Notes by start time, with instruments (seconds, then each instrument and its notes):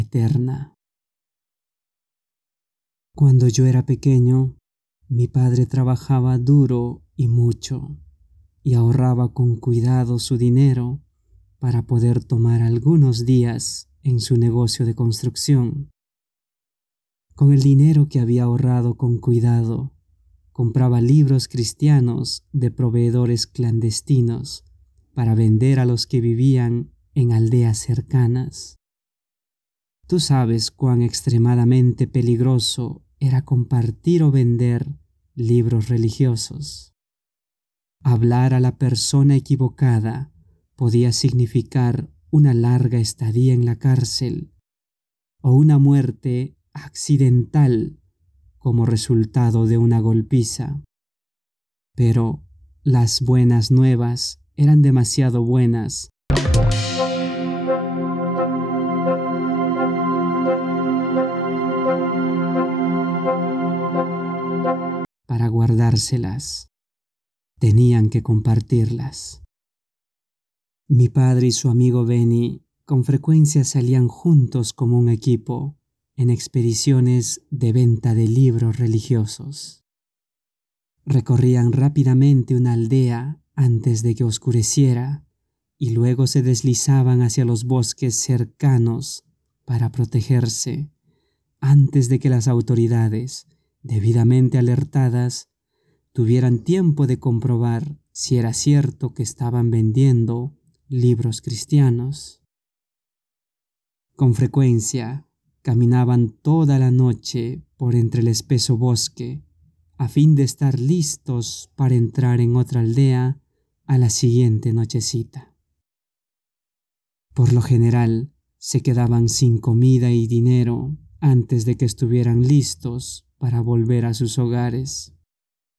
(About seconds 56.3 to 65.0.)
Already playing: synth drone F3 C4 C5, ambient pad C4 F4 F5 F6
56.37 snare, closed hi-hat, mid tom
56.45 kick, cross-stick
56.54 wobble bass D#1, brass ensemble C4 F4 C5, closed hi-hat, mid tom
56.63 mid tom
56.71 synth drone F3 C4 G4, ambient pad C4, crash
56.77 ambient pad F4
56.91 ambient pad F5 C6
56.98 brass ensemble C4 F4 C5
57.67 brass ensemble C4 F4 C5
58.37 brass ensemble C4 F4 C5
59.07 brass ensemble C4 F4 C5
59.77 brass ensemble C4 F4 C5
60.46 brass ensemble C4 F4 C5
61.16 brass ensemble C4 F4 C5
61.86 brass ensemble C4 F4 C5
62.56 brass ensemble C4 F4 C5
63.25 brass ensemble C4 F4 C5
63.95 brass ensemble C4 F4 C5
64.65 brass ensemble C4 F4 C5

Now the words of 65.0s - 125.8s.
para guardárselas. Tenían que compartirlas. Mi padre y su amigo Benny con frecuencia salían juntos como un equipo en expediciones de venta de libros religiosos. Recorrían rápidamente una aldea antes de que oscureciera y luego se deslizaban hacia los bosques cercanos para protegerse antes de que las autoridades, debidamente alertadas, tuvieran tiempo de comprobar si era cierto que estaban vendiendo libros cristianos. Con frecuencia caminaban toda la noche por entre el espeso bosque a fin de estar listos para entrar en otra aldea a la siguiente nochecita. Por lo general, se quedaban sin comida y dinero antes de que estuvieran listos para volver a sus hogares.